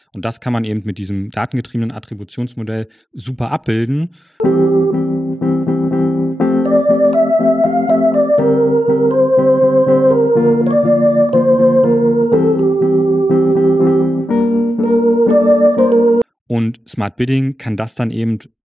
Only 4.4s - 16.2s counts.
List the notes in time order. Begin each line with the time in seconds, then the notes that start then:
4.43 D#3 G3 C4 G4
4.48 E3
4.92 E3 G3 C4 G4
5.41 E3 G3 C4 G4
5.67 E3 G3 C4 G4
5.91 E3 G3 C4 G4
6.40 F3 A3 C4 G4
6.65 D5
6.89 F3 A3 C4 G4
7.13 E5
7.39 F3 A3 C4 G4
7.64 F3 A3 C4 G4 F5
7.88 F3 A3 C4 G4 E5
8.14 D5
8.38 D3 G3 C4 G4 A#4
8.88 D3 G3 C4 G4
9.11 C5
9.37 D3 G3 C4 G4
9.62 D3 G3 C4 G4
9.87 D3 G3 C4 G4
10.10 A#4
10.36 D3 F3 A#3 F4
10.67 C#5
10.71 D5
10.83 D3 F3 A#3 F4
11.33 D3 F3 A#3 F4 C5
11.58 D3 F3 A#3 F4
11.82 D3 F3 A#3 F4 A#4
12.32 E3 G3 C4 G4 A4
12.59 G4
12.81 E3 G3 C4 G4
13.29 E3 G3 C4 G4
13.55 E3 G3 C4 G4
13.79 E3 G3 C4 F4
13.87 G4
14.28 G3 A#3 D4 A#4
14.78 G3 A#3 D4 A4
14.83 A#4
15.26 G3 A#3 D4 A4 D5
15.77 G3 A#3 D4 A#4 C5
15.92 A#4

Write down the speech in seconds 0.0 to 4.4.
Und das kann man eben mit diesem datengetriebenen Attributionsmodell super abbilden.